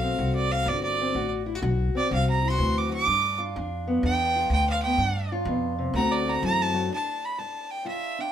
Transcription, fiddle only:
Already playing: F5
0.35 D5
0.51 F5
0.68 D5
0.83 D5
1.97 D5
2.14 F5
2.30 A#5
2.48 C6
2.78 D6
2.93 D6
4.05 G5
4.53 G5
4.69 F5
4.82 G5
5.95 A#5
6.11 D5
6.29 A#5
6.44 A#5
6.61 A5
6.94 A5
7.24 B5
7.39 A5
7.70 G5
7.88 E5
8.20 G5

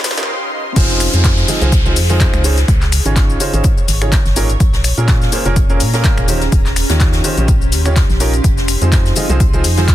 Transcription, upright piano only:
0.18 D#3 C#4 D#4 F4 G4 A#4
0.76 F3 C4 D#4 F4 G#4 C5
1.14 F3 C4 D#4 F4 G#4 C5
1.48 F3 C4 D#4 F4 G#4 D#5
1.61 F3 C4 D#4 F4 G#4 C5
1.86 F3 C4 D#4 F4 G#4 C5
2.10 F3 C4 D#4 F4 G#4 C5
2.44 C#3 C#4 D#4 F4 G#4 C5
3.06 C#3 C#4 D#4 F4 G#4 C#5
3.40 C#3 C#4 D#4 F4 G#4 C5
3.54 C#3 C#4 D#4 F4 G#4 C5
4.02 C#3 C#4 D#4 F4 G#4 C#5
4.36 A#2 C#4 D#4 F4 G#4 A#4
4.98 A#2 A#3 C#4 F4 G#4 A#4
5.32 A#2 A#3 C#4 F4 G#4 C5
5.46 A#2 A#3 C#4 F4 G#4 A#4
5.70 A#2 A#3 C#4 F4 G#4 A#4
5.94 A#2 A#3 C#4 F4 G#4 A#4
6.28 D#3 C#4 D#4 F4 G4 C5
6.90 D#3 C#4 D#4 F4 G4 C#5
7.24 D#3 C#4 D#4 F4 G4 C5
7.38 D#3 C#4 D#4 F4 G4 C5
7.86 D#3 C#4 D#4 F4 G4 C#5
8.20 C#4 D#4 F4 G4 A#4
8.82 F3 C4 D#4 F4 G#4 C5
9.16 F3 C4 D#4 F4 G#4 D#5
9.30 F3 C4 D#4 F4 G#4 C5
9.54 F3 C4 D#4 F4 G#4 C5
9.78 F3 C4 D#4 F4 G#4 C5

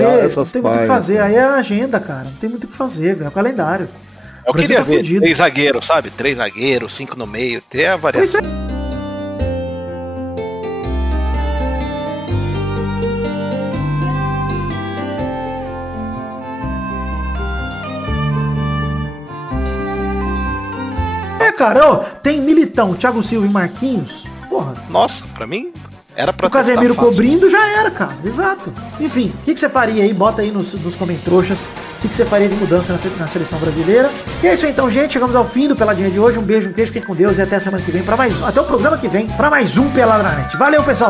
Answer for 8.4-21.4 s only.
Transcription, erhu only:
10.83 A4
12.28 A#4
13.72 C5
14.70 G4
15.18 A4
15.67 F4
16.41 A4
16.62 C5
17.35 F5
17.84 D#5
18.05 D5
18.32 C5
18.54 D5
19.28 F4
19.51 G4
20.21 C5
20.72 A#4
20.94 A4
21.23 G4

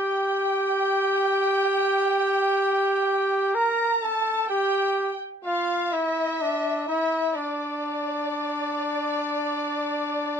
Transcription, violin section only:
Already playing: G5
3.55 A#5
4.03 A5
4.49 G5
5.46 F5
5.93 E5
6.88 E5
7.35 D5

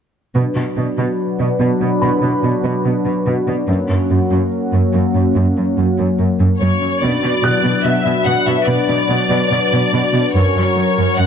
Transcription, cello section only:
0.35 B2
0.56 B2
0.77 B2
0.98 B2
1.40 B2
1.60 B2
1.81 B2
2.02 B2
2.22 B2
2.43 B2
2.64 B2
2.84 B2
3.06 B2
3.26 B2
3.47 B2
3.68 F#2
3.89 F#2
4.10 F#2
4.31 F#2
4.73 F#2
4.94 F#2
5.15 F#2
5.36 F#2
5.57 F#2
5.78 F#2
5.99 F#2
6.19 F#2
6.40 F#2
6.61 F#2
6.81 F#2
7.02 B2
7.23 B2
7.43 B2
7.64 B2
7.84 B2
8.05 B2
8.26 B2
8.47 B2
8.67 B2
8.88 B2
9.09 B2
9.30 B2
9.51 B2
9.72 B2
9.92 B2
10.13 B2
10.35 F#2
10.55 F#2
10.76 F#2
10.97 F#2
11.18 F#2

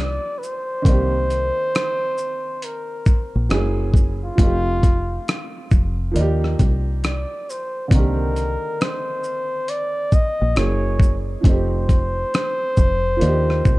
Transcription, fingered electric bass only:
Already playing: C2
0.85 C2
3.35 A#1
3.51 F#1
4.39 F1
5.72 F1
6.16 D#2
6.60 C2
7.92 C2
10.41 A#1
10.57 F#1
11.45 F1
12.78 F1
13.22 D#2
13.66 C2

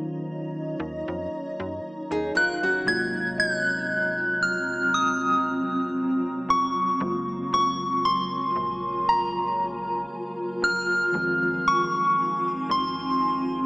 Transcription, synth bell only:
2.37 F#6
2.88 G#6
3.40 F#6
4.43 F6
4.94 D#6
6.50 C#6
7.54 C#6
8.05 C6
9.09 A#5
10.64 F6
11.68 C#6
12.71 C6

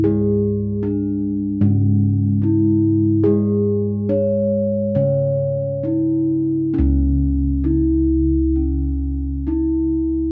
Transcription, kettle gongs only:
Already playing: G#2
0.04 G#4
0.83 D4
1.61 G#2
2.42 D4
3.24 G#4
4.09 D4
4.96 C#3
5.83 D4
6.74 C#4
6.78 C#2
7.64 D4
9.48 D4

